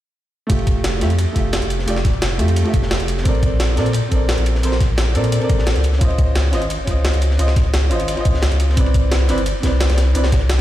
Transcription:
0.47 F1 A3 F4, kick, closed hi-hat, ride
0.51 G4 E5
0.59 ride
0.67 kick, closed hi-hat, ride
0.76 F1
0.84 snare, closed hi-hat, ride
1.00 F2 A3 F4 G4 E5, snare, closed hi-hat, ride
1.10 closed hi-hat
1.18 closed hi-hat, ride
1.33 F1 A3 F4, kick, closed hi-hat, ride
1.37 G4 E5
1.53 snare, closed hi-hat, ride
1.62 F1, closed hi-hat
1.70 closed hi-hat, ride
1.79 snare
1.86 F1 A3 F4 G4 D5, closed hi-hat, ride
1.97 snare
2.05 kick, snare, closed hi-hat, ride
2.14 F1
2.22 snare, closed hi-hat, ride
2.38 F2 A3 F4 G4 E5, closed hi-hat, ride
2.48 closed hi-hat, ride
2.56 closed hi-hat, ride
2.62 A3 F4, ride
2.67 G4 E5
2.74 F1, kick, closed hi-hat, ride
2.82 snare
2.91 snare, closed hi-hat, ride
3.00 F1, closed hi-hat
3.08 closed hi-hat, ride
3.18 snare
3.22 A#1 C4 A4, kick, closed hi-hat, ride
3.26 A#4 D5
3.35 ride
3.43 kick, closed hi-hat, ride
3.51 A#1
3.60 snare, closed hi-hat, ride
3.76 A#2 C4 A4 A#4 D5, snare, closed hi-hat, ride
3.86 closed hi-hat
3.93 closed hi-hat, ride
4.09 A#1 C4 A4, kick, closed hi-hat, ride
4.13 A#4 D5
4.29 snare, closed hi-hat, ride
4.38 A#1, closed hi-hat
4.46 closed hi-hat, ride
4.55 snare
4.62 A#1 C4 A4 A#4 C5, closed hi-hat, ride
4.72 snare
4.81 kick, snare, closed hi-hat, ride
4.89 A#1
4.98 snare, closed hi-hat, ride
5.14 A#2 C4 A4 A#4 D5, closed hi-hat, ride
5.24 closed hi-hat, ride
5.32 closed hi-hat, ride
5.38 C4 A4, ride
5.42 A#4 D5
5.50 A#1, kick, closed hi-hat, ride
5.58 snare
5.67 snare, closed hi-hat, ride
5.75 C#2, closed hi-hat
5.84 closed hi-hat, ride
5.93 snare
5.98 C#2 C#4 F4, kick, closed hi-hat, ride
6.02 C5 D#5
6.10 ride
6.18 kick, closed hi-hat, ride
6.27 C#2
6.35 snare, closed hi-hat, ride
6.51 G#1 C#4 F4 C5 D#5, snare, closed hi-hat, ride
6.62 closed hi-hat
6.70 closed hi-hat, ride
6.84 C#2 C#4 F4, kick, closed hi-hat, ride
6.88 C5 D#5
7.05 snare, closed hi-hat, ride
7.14 C#2, closed hi-hat
7.22 closed hi-hat, ride
7.31 snare
7.38 C#2 C#4 F4 C5 D#5, closed hi-hat, ride
7.48 snare
7.56 kick, snare, closed hi-hat, ride
7.65 C#2
7.74 snare, closed hi-hat, ride
7.89 G#1 C#4 F4 C5 D#5, closed hi-hat, ride
8.00 closed hi-hat, ride
8.08 closed hi-hat, ride
8.14 C#4 F4, ride
8.18 C5 D#5
8.25 C#2, kick, closed hi-hat, ride
8.34 snare
8.42 snare, closed hi-hat, ride
8.52 C#2, closed hi-hat
8.60 closed hi-hat, ride
8.69 snare
8.74 C2 C4 E4, kick, closed hi-hat, ride
8.78 B4 D5
8.86 ride
8.94 kick, closed hi-hat, ride
9.03 C2
9.12 snare, closed hi-hat, ride
9.27 G1 C4 E4 B4 D5, snare, closed hi-hat, ride
9.38 closed hi-hat
9.46 closed hi-hat, ride
9.60 C2 C4 E4, kick, snare, closed hi-hat, ride
9.64 B4 D5
9.80 snare, closed hi-hat, ride
9.89 C2, snare, closed hi-hat, ride
9.97 snare, closed hi-hat, ride
10.13 C2 C4 E4 B4 D5, closed hi-hat, ride
10.24 snare, ride
10.32 kick, snare, closed hi-hat, ride
10.41 C2
10.50 snare, closed hi-hat, ride

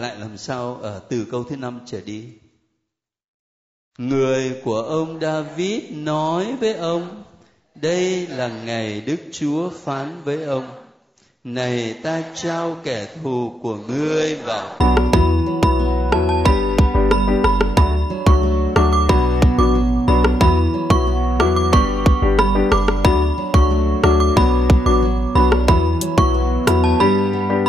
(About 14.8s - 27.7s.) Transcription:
Already playing: B2 F#3 B3
14.80 B1 F#3 B3 D4 F#4 B5
14.97 cross-stick
15.13 E2 E3 F#3 B3 E4 F#4 B5, kick
15.46 F#3
15.63 B1 F#3 B3 E4 F#4 B5, kick
15.79 B3
16.12 E2 F#3 B3 E4 F#4 A5, cross-stick
16.29 A5
16.45 G1 G3 B3 D4 G4 B5, kick
16.78 B3, kick
16.94 G1 G3 B3 D4 G4
17.11 G3 B5, cross-stick
17.27 G3 B3 D4 G4
17.44 F#1 D4 B5, cross-stick
17.61 cross-stick
17.77 D2 F#3 A3 D4 F#4 B5, kick
18.10 F#3
18.26 C#2 F#3 A3 D4 F#4 C#6, kick
18.43 A3
18.76 D2 F#3 A3 D4 F#4 D6, cross-stick
18.93 D6
19.09 B1 B2 F#3 B3 D4 F#4 B5, kick
19.42 B3, kick
19.58 A1 F#3 B3 D4 F#4 D6
19.75 F#3
20.08 B1 F#3 B3 D4 F#4 B5
20.25 cross-stick
20.41 E2 E3 F#3 B3 E4 F#4 B5, kick
20.74 F#3
20.90 B1 F#3 B3 E4 F#4 C#6, kick
21.07 B3
21.39 E2 F#3 B3 E4 F#4 D6, cross-stick
21.56 D6
21.72 G1 G3 B3 D4 G4 C#6, kick
22.06 B3, kick
22.22 G1 G3 B3 D4 G4
22.39 G3 B5, cross-stick
22.55 G3 B3 D4 G4
22.72 F#1 D4 D6, cross-stick
22.88 cross-stick
23.04 D2 F#3 A3 D4 F#4 B5, kick
23.38 F#3
23.54 C#2 F#3 A3 D4 F#4 C#6, kick
23.71 A3
24.03 D2 F#3 A3 D4 F#4 D6, cross-stick
24.20 D6
24.36 B1 B2 F#3 B3 D4 F#4 B5, kick
24.70 B3, kick
24.86 A1 F#3 B3 D4 F#4 D6
25.02 F#3
25.35 B1 F#3 B3 D4 F#4 B5
25.52 cross-stick
25.68 E2 E3 F#3 B3 E4 F#4 B5, kick
26.01 F#3, closed hi-hat
26.18 B1 F#3 B3 E4 F#4 C#6, kick
26.34 B3
26.67 E2 F#3 B3 E4 F#4 B5, cross-stick, closed hi-hat
26.84 A5
27.00 G2 G3 B3 D4 G4 B5
27.33 B3
27.49 G3 B3 D4 G4

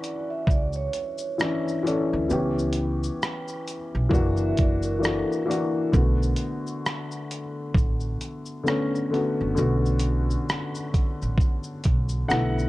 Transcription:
Already playing: E3 C#4 D4 F#4
0.02 D5, closed hi-hat, shaker
0.30 E5
0.47 C#2 D5, kick, shaker
0.73 C#5, shaker
0.93 closed hi-hat, shaker
1.18 shaker
1.38 E3 C#4 D4 E4, cross-stick, shaker
1.68 shaker
1.83 E3 C#4 D4, closed hi-hat, shaker
1.87 A4
2.13 D2
2.29 C#2 E3 B3 C#4, shaker
2.33 G4
2.59 shaker
2.73 closed hi-hat, shaker
3.03 shaker
3.22 cross-stick, shaker
3.48 shaker
3.68 closed hi-hat, shaker
3.95 B1
4.09 F#1 E3 A#3 D4 F#4, kick
4.14 shaker
4.37 E5, shaker
4.57 F#1 D5, kick, closed hi-hat, shaker
4.83 A#4, shaker
4.99 E3 A#3 D4
5.03 F#4 A4, cross-stick, shaker
5.30 A#4, shaker
5.46 E3 A#3 D4
5.50 F#4, closed hi-hat, shaker
5.92 B1 D3 A3 B3 F#4, kick, shaker
6.23 shaker
6.36 closed hi-hat, shaker
6.67 shaker
6.86 cross-stick, shaker
7.11 shaker
7.31 closed hi-hat, shaker
7.74 A1, kick, shaker
8.00 shaker
8.21 closed hi-hat, shaker
8.45 shaker
8.63 D3 A3 B3 C#4, shaker
8.68 cross-stick
8.95 shaker
9.10 D3 A3 B3 F#4, closed hi-hat, shaker
9.40 F#1
9.55 B1 D3 A3 B3, shaker
9.59 F#4
9.86 shaker
9.99 closed hi-hat, shaker
10.30 shaker
10.49 cross-stick, shaker
10.75 shaker
10.94 kick, closed hi-hat, shaker
11.22 A1, shaker
11.38 kick, shaker
11.64 shaker
11.84 B1, kick, closed hi-hat, shaker
12.09 shaker
12.28 B1 D3 A3 B3 E4 A4 F#5, cross-stick, shaker
12.59 shaker

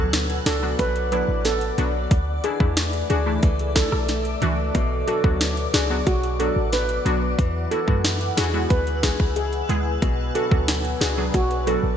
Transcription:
Already playing: D2 B2 F#3 B3 D4 F#4 B4 D5 F#5 D6
0.13 B3, snare, closed hi-hat
0.30 closed hi-hat
0.46 C#2 D4 F#4 A4, snare, closed hi-hat
0.62 F#3 B3 D4 F#4
0.79 B1 F#3 B4, kick, closed hi-hat
0.96 closed hi-hat
1.12 F#3 B3 D4 E4 B4, closed hi-hat
1.28 A1
1.45 B3 A4, snare, closed hi-hat
1.61 closed hi-hat
1.78 B1 F#3 B3 D4 F#4, closed hi-hat
2.11 D2 A4 E5, kick, closed hi-hat
2.44 E3 D4 E4 G#4, closed hi-hat
2.60 E2 E3 A3 D4 E4, kick
2.77 A3, snare, closed hi-hat
2.93 closed hi-hat
3.10 D2 D4 F#4 G#4, closed hi-hat
3.26 E3 A3 D4 E4
3.43 C#2 E3, kick, closed hi-hat
3.59 closed hi-hat
3.75 E3 A3 D4 E4 A4, kick, snare, closed hi-hat
3.92 B1, cross-stick
4.09 A3, snare, closed hi-hat
4.25 closed hi-hat
4.42 C#2 E3 A3 D4 F#4, closed hi-hat
4.75 B1 B2 B4 F#5, kick, closed hi-hat
5.07 F#3 D4 F#4 A4, closed hi-hat
5.24 D2 F#3 B3 D4 F#4, kick
5.41 B3, snare, closed hi-hat
5.57 closed hi-hat
5.74 C#2 D4 F#4 G#4, snare, closed hi-hat
5.90 F#3 B3 D4 F#4
6.07 B1 F#3 F#4, kick, closed hi-hat
6.23 closed hi-hat
6.39 F#3 B3 D4 F#4 A4, closed hi-hat
6.56 A1
6.72 B3 B4, snare, closed hi-hat
6.89 closed hi-hat
7.05 B1 F#3 B3 D4 F#4, closed hi-hat
7.38 E2 E3 G#5 E6, kick, closed hi-hat
7.71 B3 E4 F#4 A4, closed hi-hat
7.88 F#2 G#3 B3 E4 F#4, kick
8.04 E4, snare, closed hi-hat
8.21 closed hi-hat
8.37 E2 E4 F#4 G#4, snare, closed hi-hat
8.54 G#3 B3 E4 F#4
8.70 D2 B3 B4, kick, closed hi-hat
8.87 closed hi-hat
9.03 G#3 B3 E4 F#4 G#4, kick, snare, closed hi-hat
9.20 C#2, kick
9.36 E4 G#4, closed hi-hat
9.53 closed hi-hat
9.69 D2 G#3 B3 E4 G#4, closed hi-hat
10.02 B1 B2 D5 D6, kick, closed hi-hat
10.35 F#3 D4 F#4 A4, closed hi-hat
10.51 D2 F#3 B3 D4 F#4, kick
10.68 B3, snare, closed hi-hat
10.85 closed hi-hat
11.01 C#2 D4 F#4 G#4, snare, closed hi-hat
11.17 F#3 B3 D4 G#4
11.34 B1 F#3 F#4, kick, closed hi-hat
11.51 closed hi-hat
11.67 F#3 B3 D4 F#4 A4, closed hi-hat
11.83 A1

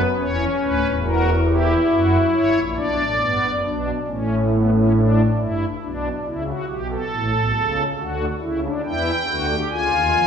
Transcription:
0.18 E1 E2 C#4 C#5
0.61 D1 D2 B4
0.82 E1 E2
1.03 F#4 A#4
1.46 E4 G4
1.90 F#1 F#2 F#4
2.33 G1 G2 C#5
2.55 A#1 A#2
2.76 B1 B2 D4 D5
2.98 A1 A2
3.20 G1 G2 B3
3.42 F#1 F#2
3.63 B1 B2 D4
4.07 A1 A2 C#4
4.51 B3
4.73 C#4
4.95 D4
5.38 G1 G2 E4
5.81 B1 B2 D4
6.25 C#2 C#3 E4
6.47 F#4
6.68 B1 B2 G4
6.90 A4
7.11 A1 A2
7.33 B1 B2
7.55 C#2 C#3
7.98 D2 D3 F#4
8.41 C#2 C#3 E4
8.63 D4
8.85 E2 E3 E4 G5
9.28 D2 D3 F#4
9.49 G4
9.70 C#2 C#3 F4 G#5
9.91 D#2 D#3
10.14 F2 F3

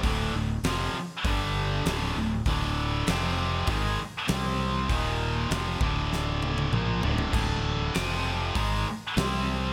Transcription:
0.03 D1 D2 A2 D3, kick, open hi-hat
0.34 D1 D2 A2
0.63 F1 F2 C3 F3, snare, open hi-hat
0.94 muted fingered electric bass stroke, muted distorted electric guitar stroke
1.25 G1 G2 D3 G3, kick, open hi-hat
1.86 D1 D2 A2 D3, snare, open hi-hat
2.17 D1 D2 A2
2.46 D1 D2 A2 D3, kick, open hi-hat
3.07 F1 F2 C3 F3, snare, open hi-hat
3.67 G#1 G#2 D#3 G#3, kick, open hi-hat
4.28 C2 C3 G3 C4, snare, open hi-hat
4.89 D#1 D#2 A#2 D#3, kick, open hi-hat
5.50 F1 F2 C3 F3, snare, open hi-hat
5.80 D1 D2 A2 D3, kick
6.13 snare
6.43 high tom
6.58 high tom
6.72 A#1 A#2 F3 A#3, mid tom
7.02 D1 D2 A2 D3, floor tom
7.18 floor tom
7.32 D1 D2 A2 D3, kick, crash
7.94 F1 F2 C3 F3, snare, open hi-hat
8.55 G#1 G#2 D#3 G#3, kick, open hi-hat
9.17 C2 C3 G3 C4, snare, open hi-hat

